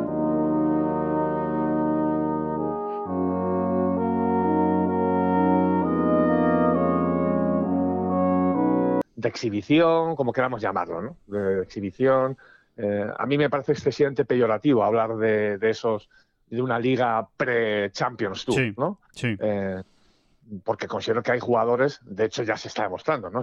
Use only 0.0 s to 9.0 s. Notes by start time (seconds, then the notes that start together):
0.07 D#2 F#3 A#3 D#4
2.58 G#4
3.06 F#2 A#3 C#4 F#4
3.53 A#3
3.97 F#3 A#3 A#4
4.44 D#4
4.87 F#3 A#3 C#4 A#4
5.36 D#4
5.83 F2 G#3 B3 D#5
6.28 A#3
6.74 G#3 A#3 C#4 C#5
7.23 G#3
7.64 F#2 F#3 A#3 C#4
8.09 C#4 C#5
8.54 B1 F#3 D#4 B4